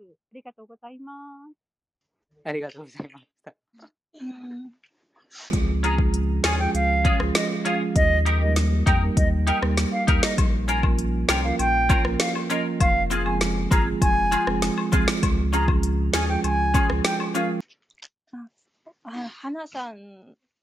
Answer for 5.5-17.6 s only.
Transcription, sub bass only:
\new Staff \with { instrumentName = "Sub bass" } { \clef bass \time 4/4 \key des \lydian \tempo 4 = 99 des,4. ees,8 des,8. des,16 r4 | ees,4. f,8 ees,8. ees,8 r16 ees,16 r16 | bes,,4. c,8 bes,,8. bes,,16 r4 | f,,4. g,,8 f,,8. f,,8 r16 c,16 r16 |
des,4. ees,8 des,8. des,16 r4 | }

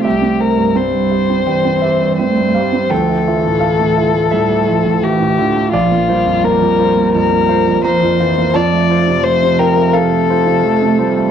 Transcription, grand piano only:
<<
  \new Staff \with { instrumentName = "Grand piano" } { \time 4/4 \key f \major \tempo 4 = 85 e''2 g''8 e''4 f''8 | g''4 f''4 e''2 | d''2~ d''8 r8 bes''4 | a''4. g''8 f''2 | }
  \new Staff \with { instrumentName = "Grand piano" } { \time 4/4 \key f \major c,16 c'16 <g' c''>16 g,16 c'16 g,16 <g' c''>16 c'16 g,16 c'16 <g' c''>16 g,16 c'16 g,16 <g' c''>16 c'16 | d,16 a16 <f' e''>16 a,16 a16 a,16 <f' e''>16 a16 a,16 a16 <f' e''>16 a,16 a16 a,16 <f' e''>16 a16 | bes,,16 bes16 <f' c''>16 f,16 bes16 f,16 <f' c''>16 bes16 f,16 bes16 <f' c''>16 f,16 bes16 f,16 <f' c''>16 bes16 | f,16 a16 <f' c''>16 c16 a16 c16 <f' c''>16 a16 c16 a16 <f' c''>16 c16 a16 c16 <f' c''>16 a16 | }
>>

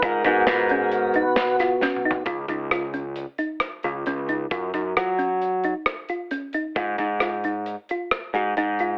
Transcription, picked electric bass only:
\new Staff \with { instrumentName = "Picked electric bass" } { \clef bass \time 5/4 \key gis \dorian \tempo 4 = 133 gis,8 gis,8 gis,2 r2 | cis,8 cis,2 r4 cis,8 cis,4 | fis,8 fis,8 fis2 r2 | gis,8 gis,2 r4 gis,8 gis,4 | }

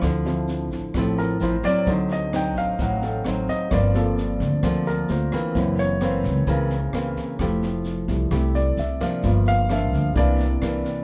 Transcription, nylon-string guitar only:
\new Staff \with { instrumentName = "Nylon-string guitar" } { \time 4/4 \key d \minor \tempo 4 = 130 << { <f c' e'>4. r8 <f c' e'>4 <f c' e'>8 <ges c'>8~ | <ges c'>4 <fis c' ees'>4 <fis c' ees'>4 <fis c' ees'>4 | <f bes c'>2 <f bes c'>4 r8 <e bes c'>8~ | <e bes c'>4 <fes bes c'>4 <fes bes c'>8 r8 <fes bes c'>4 |
<a e' g'>2 <a e' g'>4 r8 <f bes d'>8~ | <f bes d'>4 <f bes d'>4 <e bes d'>8 r8 <e bes d'>4 | } \\ { d2 a,2 | d2 a,2 | g,2 d2 | ges,2 des2 |
f2 c2 | g,2 c2 | } >> }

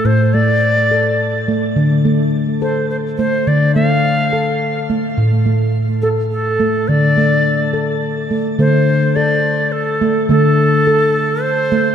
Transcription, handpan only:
\new Staff \with { instrumentName = "Handpan" } { \time 3/4 \key d \minor \tempo 4 = 106 << { r8 a4 a'4 a8 | r8 a4 a'4 a8 | r8 a4 a'4 a8 | r8 a4 a'4 a8 |
r8 a4 a'4 a8 | a4 a'4 r8 a8 | a4 a'4 r8 a8 | } \\ { a,2. | d2. | d2. | a,2. |
d2. | d2. | d2. | } >> }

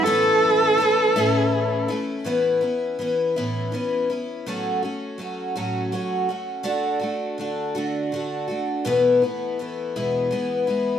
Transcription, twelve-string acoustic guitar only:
\new Staff \with { instrumentName = "Twelve-string acoustic guitar" } { \time 6/8 \key a \major \tempo 4. = 55 <a, e a cis' e'>4 <e a cis' e'>8 <a, e a cis' e'>4 <a cis' e'>8 | <a, e b cis' e'>8 <b cis' e'>8 <e b cis' e'>8 <a, e b cis' e'>8 <e b cis' e'>8 <b cis' e'>8 | <a, fis a cis' fis'>8 <a cis' fis'>8 <fis a cis' fis'>8 <a, fis a cis' fis'>8 <fis a cis' fis'>8 <a cis' fis'>8 | <d a d' fis'>8 <a d' fis'>8 <d a d' fis'>8 <d a d' fis'>8 <d a d' fis'>8 <a d' fis'>8 |
<e, b, e a b e'>8 <e a b e'>8 <e a b e'>8 <e, b, e gis b e'>8 <e gis b e'>8 <e gis b e'>8 | }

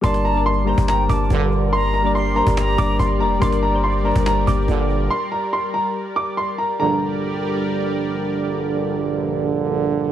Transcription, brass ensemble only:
\new Staff \with { instrumentName = "Brass ensemble" } { \clef bass \time 4/4 \key g \minor \tempo 4 = 142 r2. <g, bes, d>4 | r1 | r2. <g, bes, d>4 | r1 |
<bes,, g, d>1~ | <bes,, g, d>1 | }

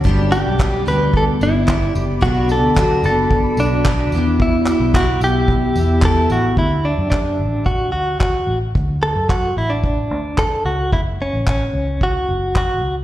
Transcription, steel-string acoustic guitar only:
\new Staff \with { instrumentName = "Steel-string acoustic guitar" } { \time 4/4 \key d \major \tempo 4 = 110 <g, d g b d' g'>8 <g b d' g'>8 <g b d' g'>8 <g b d' g'>4 <g b d' g'>8 <g b d' g'>4 | <b, fis b d' fis'>8 <b d' fis'>8 <fis b d' fis'>8 <b d' fis'>4 <b d' fis'>8 <fis b d' fis'>8 <e b e' g'>8~ | <e b e' g'>8 <b e' g'>8 <e b e' g'>8 <b e' g'>4 <b e' g'>8 <e b e' g'>4 | r1 |
r1 | r1 | }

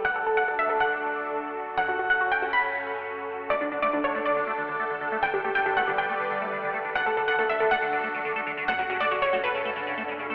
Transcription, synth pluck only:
\new Staff \with { instrumentName = "Synth pluck" } { \time 4/4 \key d \major \tempo 4 = 139 fis''16 a'16 a'16 fis''16 a'16 e''16 a'16 fis''2 r16 | fis''16 fis'16 fis'16 fis''16 fis'16 g''16 fis'16 b''2 r16 | d''16 d'16 d'16 d''16 d'16 cis''16 d'16 d''2 r16 | g''16 g'16 g'16 g''16 g'16 fis''16 g'16 g''2 r16 |
fis''16 a'16 a'16 fis''16 a'16 e''16 a'16 fis''2 r16 | fis''16 fis'16 fis'16 d''16 fis'16 cis''16 fis'16 b'2 r16 | }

